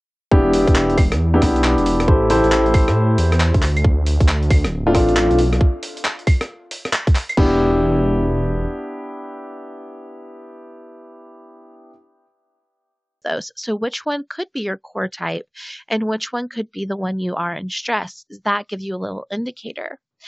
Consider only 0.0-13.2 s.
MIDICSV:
0, 0, Header, 1, 4, 480
1, 0, Start_track
1, 0, Key_signature, 1, "minor"
1, 0, Tempo, 441176
1, 343, Time_signature, 4, 2, 24, 8
1, 14381, End_track
2, 0, Start_track
2, 0, Title_t, "Grand piano"
2, 0, Program_c, 0, 0
2, 344, Note_on_c, 0, 62, 89
2, 344, Note_on_c, 0, 64, 86
2, 344, Note_on_c, 0, 67, 105
2, 345, Note_on_c, 0, 59, 91
2, 1063, Note_off_c, 0, 62, 0
2, 1063, Note_off_c, 0, 64, 0
2, 1064, Note_off_c, 0, 59, 0
2, 1064, Note_off_c, 0, 67, 0
2, 1456, Note_on_c, 0, 59, 90
2, 1456, Note_on_c, 0, 62, 83
2, 1456, Note_on_c, 0, 67, 99
2, 1457, Note_on_c, 0, 64, 82
2, 1527, Note_off_c, 0, 59, 0
2, 1527, Note_off_c, 0, 64, 0
2, 1527, Note_off_c, 0, 67, 0
2, 1528, Note_off_c, 0, 62, 0
2, 1543, Note_on_c, 0, 59, 83
2, 1543, Note_on_c, 0, 64, 74
2, 1544, Note_on_c, 0, 62, 79
2, 2242, Note_off_c, 0, 59, 0
2, 2242, Note_off_c, 0, 62, 0
2, 2242, Note_off_c, 0, 64, 0
2, 2263, Note_on_c, 0, 64, 73
2, 2263, Note_on_c, 0, 67, 72
2, 2263, Note_on_c, 0, 72, 86
2, 2264, Note_on_c, 0, 69, 68
2, 2482, Note_off_c, 0, 64, 0
2, 2482, Note_off_c, 0, 67, 0
2, 2482, Note_off_c, 0, 69, 0
2, 2482, Note_off_c, 0, 72, 0
2, 2503, Note_on_c, 0, 67, 86
2, 2504, Note_on_c, 0, 64, 90
2, 2504, Note_on_c, 0, 69, 86
2, 2504, Note_on_c, 0, 72, 100
2, 3933, Note_off_c, 0, 64, 0
2, 3933, Note_off_c, 0, 67, 0
2, 3933, Note_off_c, 0, 69, 0
2, 3933, Note_off_c, 0, 72, 0
2, 5294, Note_on_c, 0, 65, 105
2, 5295, Note_on_c, 0, 57, 90
2, 5295, Note_on_c, 0, 60, 82
2, 5295, Note_on_c, 0, 62, 81
2, 5365, Note_off_c, 0, 57, 0
2, 5365, Note_off_c, 0, 60, 0
2, 5365, Note_off_c, 0, 62, 0
2, 5366, Note_off_c, 0, 65, 0
2, 5381, Note_on_c, 0, 60, 77
2, 5381, Note_on_c, 0, 62, 79
2, 5382, Note_on_c, 0, 57, 87
2, 5382, Note_on_c, 0, 65, 95
2, 5851, Note_off_c, 0, 60, 0
2, 5851, Note_off_c, 0, 62, 0
2, 5852, Note_off_c, 0, 57, 0
2, 5852, Note_off_c, 0, 65, 0
2, 8022, Note_on_c, 0, 64, 74
2, 8023, Note_on_c, 0, 59, 79
2, 8023, Note_on_c, 0, 62, 74
2, 8023, Note_on_c, 0, 67, 94
2, 12942, Note_off_c, 0, 59, 0
2, 12942, Note_off_c, 0, 62, 0
2, 12942, Note_off_c, 0, 64, 0
2, 12942, Note_off_c, 0, 67, 0
2, 14381, End_track
3, 0, Start_track
3, 0, Title_t, "Detuned saw bass"
3, 0, Program_c, 1, 39
3, 343, Note_on_c, 1, 28, 99
3, 707, Note_off_c, 1, 28, 0
3, 735, Note_on_c, 1, 28, 88
3, 1216, Note_on_c, 1, 40, 83
3, 1232, Note_off_c, 1, 28, 0
3, 1527, Note_off_c, 1, 40, 0
3, 1544, Note_on_c, 1, 35, 102
3, 1907, Note_off_c, 1, 35, 0
3, 1935, Note_on_c, 1, 28, 97
3, 2246, Note_off_c, 1, 28, 0
3, 2263, Note_on_c, 1, 33, 97
3, 2627, Note_off_c, 1, 33, 0
3, 2655, Note_on_c, 1, 33, 91
3, 3137, Note_on_c, 1, 45, 86
3, 3153, Note_off_c, 1, 33, 0
3, 3447, Note_off_c, 1, 45, 0
3, 3463, Note_on_c, 1, 40, 101
3, 3827, Note_off_c, 1, 40, 0
3, 3855, Note_on_c, 1, 38, 99
3, 4166, Note_off_c, 1, 38, 0
3, 4182, Note_on_c, 1, 38, 97
3, 4547, Note_off_c, 1, 38, 0
3, 4575, Note_on_c, 1, 38, 92
3, 5057, Note_on_c, 1, 26, 84
3, 5073, Note_off_c, 1, 38, 0
3, 5367, Note_off_c, 1, 26, 0
3, 5382, Note_on_c, 1, 33, 101
3, 5746, Note_off_c, 1, 33, 0
3, 5776, Note_on_c, 1, 35, 103
3, 6087, Note_off_c, 1, 35, 0
3, 8023, Note_on_c, 1, 28, 92
3, 9419, Note_off_c, 1, 28, 0
3, 14381, End_track
4, 0, Start_track
4, 0, Title_t, "Drums"
4, 343, Note_on_c, 9, 36, 118
4, 452, Note_off_c, 9, 36, 0
4, 582, Note_on_c, 9, 46, 108
4, 691, Note_off_c, 9, 46, 0
4, 734, Note_on_c, 9, 42, 66
4, 735, Note_on_c, 9, 36, 100
4, 822, Note_on_c, 9, 39, 117
4, 843, Note_off_c, 9, 42, 0
4, 844, Note_off_c, 9, 36, 0
4, 931, Note_off_c, 9, 39, 0
4, 976, Note_on_c, 9, 42, 39
4, 1062, Note_on_c, 9, 46, 99
4, 1062, Note_on_c, 9, 75, 75
4, 1063, Note_on_c, 9, 36, 107
4, 1085, Note_off_c, 9, 42, 0
4, 1171, Note_off_c, 9, 36, 0
4, 1171, Note_off_c, 9, 46, 0
4, 1171, Note_off_c, 9, 75, 0
4, 1216, Note_on_c, 9, 37, 74
4, 1216, Note_on_c, 9, 42, 65
4, 1325, Note_off_c, 9, 37, 0
4, 1325, Note_off_c, 9, 42, 0
4, 1543, Note_on_c, 9, 36, 58
4, 1543, Note_on_c, 9, 37, 70
4, 1543, Note_on_c, 9, 46, 110
4, 1652, Note_off_c, 9, 36, 0
4, 1652, Note_off_c, 9, 37, 0
4, 1652, Note_off_c, 9, 46, 0
4, 1697, Note_on_c, 9, 42, 62
4, 1784, Note_on_c, 9, 39, 125
4, 1806, Note_off_c, 9, 42, 0
4, 1893, Note_off_c, 9, 39, 0
4, 1937, Note_on_c, 9, 42, 52
4, 2024, Note_on_c, 9, 46, 101
4, 2045, Note_off_c, 9, 42, 0
4, 2132, Note_off_c, 9, 46, 0
4, 2176, Note_on_c, 9, 37, 59
4, 2176, Note_on_c, 9, 42, 64
4, 2262, Note_on_c, 9, 36, 122
4, 2285, Note_off_c, 9, 37, 0
4, 2285, Note_off_c, 9, 42, 0
4, 2371, Note_off_c, 9, 36, 0
4, 2502, Note_on_c, 9, 46, 111
4, 2610, Note_off_c, 9, 46, 0
4, 2654, Note_on_c, 9, 42, 63
4, 2742, Note_on_c, 9, 39, 125
4, 2763, Note_off_c, 9, 42, 0
4, 2851, Note_off_c, 9, 39, 0
4, 2895, Note_on_c, 9, 42, 37
4, 2980, Note_on_c, 9, 46, 98
4, 2980, Note_on_c, 9, 75, 75
4, 2983, Note_on_c, 9, 36, 114
4, 3003, Note_off_c, 9, 42, 0
4, 3089, Note_off_c, 9, 46, 0
4, 3089, Note_off_c, 9, 75, 0
4, 3091, Note_off_c, 9, 36, 0
4, 3133, Note_on_c, 9, 37, 71
4, 3133, Note_on_c, 9, 42, 63
4, 3242, Note_off_c, 9, 37, 0
4, 3242, Note_off_c, 9, 42, 0
4, 3461, Note_on_c, 9, 46, 105
4, 3570, Note_off_c, 9, 46, 0
4, 3614, Note_on_c, 9, 37, 68
4, 3614, Note_on_c, 9, 42, 62
4, 3702, Note_on_c, 9, 39, 127
4, 3723, Note_off_c, 9, 37, 0
4, 3723, Note_off_c, 9, 42, 0
4, 3811, Note_off_c, 9, 39, 0
4, 3855, Note_on_c, 9, 42, 51
4, 3856, Note_on_c, 9, 36, 109
4, 3943, Note_on_c, 9, 39, 66
4, 3943, Note_on_c, 9, 46, 99
4, 3964, Note_off_c, 9, 36, 0
4, 3964, Note_off_c, 9, 42, 0
4, 4052, Note_off_c, 9, 39, 0
4, 4052, Note_off_c, 9, 46, 0
4, 4097, Note_on_c, 9, 42, 67
4, 4097, Note_on_c, 9, 75, 77
4, 4182, Note_on_c, 9, 36, 122
4, 4206, Note_off_c, 9, 42, 0
4, 4206, Note_off_c, 9, 75, 0
4, 4291, Note_off_c, 9, 36, 0
4, 4422, Note_on_c, 9, 46, 101
4, 4531, Note_off_c, 9, 46, 0
4, 4575, Note_on_c, 9, 36, 104
4, 4575, Note_on_c, 9, 42, 63
4, 4662, Note_on_c, 9, 39, 127
4, 4684, Note_off_c, 9, 36, 0
4, 4684, Note_off_c, 9, 42, 0
4, 4770, Note_off_c, 9, 39, 0
4, 4815, Note_on_c, 9, 42, 37
4, 4901, Note_on_c, 9, 46, 96
4, 4901, Note_on_c, 9, 75, 78
4, 4902, Note_on_c, 9, 36, 113
4, 4924, Note_off_c, 9, 42, 0
4, 5010, Note_off_c, 9, 46, 0
4, 5010, Note_off_c, 9, 75, 0
4, 5011, Note_off_c, 9, 36, 0
4, 5054, Note_on_c, 9, 37, 69
4, 5054, Note_on_c, 9, 42, 63
4, 5163, Note_off_c, 9, 37, 0
4, 5163, Note_off_c, 9, 42, 0
4, 5382, Note_on_c, 9, 36, 66
4, 5382, Note_on_c, 9, 37, 69
4, 5382, Note_on_c, 9, 46, 104
4, 5490, Note_off_c, 9, 36, 0
4, 5491, Note_off_c, 9, 37, 0
4, 5491, Note_off_c, 9, 46, 0
4, 5534, Note_on_c, 9, 42, 61
4, 5622, Note_on_c, 9, 39, 127
4, 5643, Note_off_c, 9, 42, 0
4, 5731, Note_off_c, 9, 39, 0
4, 5775, Note_on_c, 9, 42, 50
4, 5860, Note_on_c, 9, 46, 93
4, 5884, Note_off_c, 9, 42, 0
4, 5969, Note_off_c, 9, 46, 0
4, 6013, Note_on_c, 9, 37, 58
4, 6013, Note_on_c, 9, 42, 63
4, 6101, Note_on_c, 9, 36, 118
4, 6122, Note_off_c, 9, 37, 0
4, 6122, Note_off_c, 9, 42, 0
4, 6210, Note_off_c, 9, 36, 0
4, 6340, Note_on_c, 9, 46, 101
4, 6449, Note_off_c, 9, 46, 0
4, 6494, Note_on_c, 9, 42, 64
4, 6580, Note_on_c, 9, 39, 123
4, 6603, Note_off_c, 9, 42, 0
4, 6688, Note_off_c, 9, 39, 0
4, 6734, Note_on_c, 9, 42, 36
4, 6821, Note_on_c, 9, 46, 93
4, 6821, Note_on_c, 9, 75, 86
4, 6822, Note_on_c, 9, 36, 109
4, 6843, Note_off_c, 9, 42, 0
4, 6930, Note_off_c, 9, 46, 0
4, 6930, Note_off_c, 9, 75, 0
4, 6931, Note_off_c, 9, 36, 0
4, 6973, Note_on_c, 9, 37, 69
4, 6973, Note_on_c, 9, 42, 64
4, 7082, Note_off_c, 9, 37, 0
4, 7082, Note_off_c, 9, 42, 0
4, 7302, Note_on_c, 9, 46, 100
4, 7411, Note_off_c, 9, 46, 0
4, 7455, Note_on_c, 9, 37, 62
4, 7455, Note_on_c, 9, 42, 64
4, 7543, Note_on_c, 9, 39, 127
4, 7564, Note_off_c, 9, 37, 0
4, 7564, Note_off_c, 9, 42, 0
4, 7652, Note_off_c, 9, 39, 0
4, 7695, Note_on_c, 9, 36, 112
4, 7697, Note_on_c, 9, 42, 51
4, 7784, Note_on_c, 9, 39, 64
4, 7784, Note_on_c, 9, 46, 98
4, 7804, Note_off_c, 9, 36, 0
4, 7805, Note_off_c, 9, 42, 0
4, 7892, Note_off_c, 9, 39, 0
4, 7892, Note_off_c, 9, 46, 0
4, 7935, Note_on_c, 9, 42, 65
4, 7935, Note_on_c, 9, 75, 81
4, 8022, Note_on_c, 9, 36, 108
4, 8023, Note_on_c, 9, 49, 91
4, 8044, Note_off_c, 9, 42, 0
4, 8044, Note_off_c, 9, 75, 0
4, 8131, Note_off_c, 9, 36, 0
4, 8132, Note_off_c, 9, 49, 0
4, 14381, End_track
0, 0, End_of_file